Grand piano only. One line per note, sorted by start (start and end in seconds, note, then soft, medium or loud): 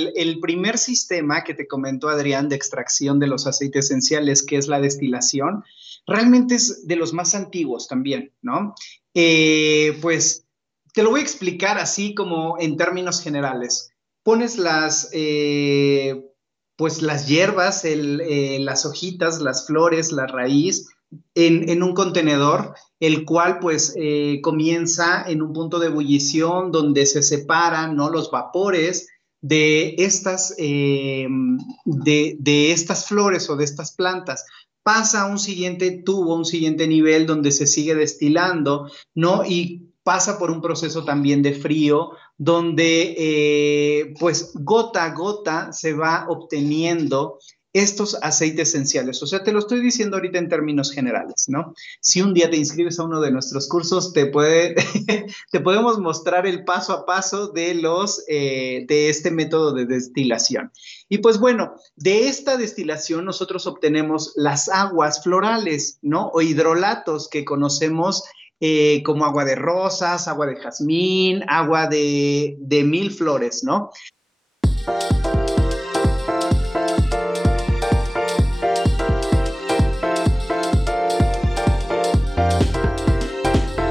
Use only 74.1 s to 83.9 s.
74.87 75.05 F4 medium
74.87 75.05 G4 medium
74.87 75.05 A#4 medium
74.87 75.05 D5 medium
74.87 75.05 F5 medium
75.24 75.55 E4 medium
75.24 75.55 G4 medium
75.24 75.55 A#4 medium
75.24 75.55 C5 medium
75.24 75.55 E5 medium
75.58 75.70 E4 medium
75.58 75.70 G4 medium
75.58 75.70 A#4 medium
75.58 75.70 C5 medium
75.58 75.70 E5 medium
75.95 76.10 E4 medium
75.95 76.10 G4 medium
75.95 76.10 A#4 medium
75.95 76.10 C5 medium
75.95 76.10 G5 medium
76.28 76.46 E4 medium
76.28 76.46 F4 medium
76.28 76.46 A4 medium
76.28 76.46 C5 medium
76.28 76.46 E5 medium
76.75 76.93 E4 medium
76.75 76.93 F4 medium
76.75 76.93 A4 medium
76.75 76.93 C5 medium
76.75 76.93 E5 medium
77.12 77.43 F4 medium
77.12 77.43 A4 medium
77.12 77.43 A#4 medium
77.12 77.43 D5 medium
77.12 77.43 F5 medium
77.45 77.57 F4 medium
77.45 77.57 A4 medium
77.45 77.57 A#4 medium
77.45 77.57 D5 medium
77.45 77.57 F5 medium
77.82 77.98 F4 medium
77.82 77.98 A4 medium
77.82 77.98 A#4 medium
77.82 77.98 D5 medium
77.82 77.98 G5 medium
78.15 78.33 F4 medium
78.15 78.33 A4 medium
78.15 78.33 A#4 medium
78.15 78.33 D5 medium
78.15 78.33 F5 medium
78.62 78.80 F4 medium
78.62 78.80 G4 medium
78.62 78.80 A#4 medium
78.62 78.80 D5 medium
78.62 78.80 F5 medium
78.99 79.30 E4 medium
78.99 79.30 G4 medium
78.99 79.30 A#4 medium
78.99 79.30 C5 medium
78.99 79.30 E5 medium
79.32 79.45 E4 medium
79.32 79.45 G4 medium
79.32 79.45 A#4 medium
79.32 79.45 C5 medium
79.32 79.45 E5 medium
79.69 79.85 E4 medium
79.69 79.85 G4 medium
79.69 79.85 A#4 medium
79.69 79.85 C5 medium
79.69 79.85 G5 medium
80.03 80.21 E4 medium
80.03 80.21 F4 medium
80.03 80.21 A4 medium
80.03 80.21 C5 medium
80.03 80.21 E5 loud
80.50 80.68 E4 medium
80.50 80.68 F4 medium
80.50 80.68 A4 medium
80.50 80.68 C5 medium
80.50 80.68 E5 medium
80.87 81.18 F4 medium
80.87 81.18 A4 medium
80.87 81.18 A#4 medium
80.87 81.18 D5 medium
80.87 81.18 F5 medium
81.20 81.32 F4 medium
81.20 81.32 A4 medium
81.20 81.32 A#4 medium
81.20 81.32 D5 medium
81.20 81.32 F5 medium
81.57 81.73 F4 medium
81.57 81.73 A4 medium
81.57 81.73 A#4 medium
81.57 81.73 D5 medium
81.57 81.73 G5 medium
81.90 82.08 F4 medium
81.90 82.08 A4 medium
81.90 82.08 A#4 medium
81.90 82.08 D5 medium
81.90 82.08 F5 medium
82.37 82.55 F4 medium
82.37 82.55 G4 medium
82.37 82.55 A#4 medium
82.37 82.55 D5 medium
82.37 82.55 F5 medium
82.74 83.05 E4 medium
82.74 83.05 G4 medium
82.74 83.05 A#4 medium
82.74 83.05 C5 medium
82.74 83.05 E5 medium
83.07 83.20 E4 medium
83.07 83.20 G4 medium
83.07 83.20 A#4 medium
83.07 83.20 C5 medium
83.07 83.20 E5 medium
83.45 83.60 E4 medium
83.45 83.60 G4 medium
83.45 83.60 A#4 medium
83.45 83.60 C5 medium
83.45 83.60 G5 medium
83.78 83.90 E4 medium
83.78 83.90 F4 medium
83.78 83.90 A4 medium
83.78 83.90 C5 medium
83.78 83.90 E5 medium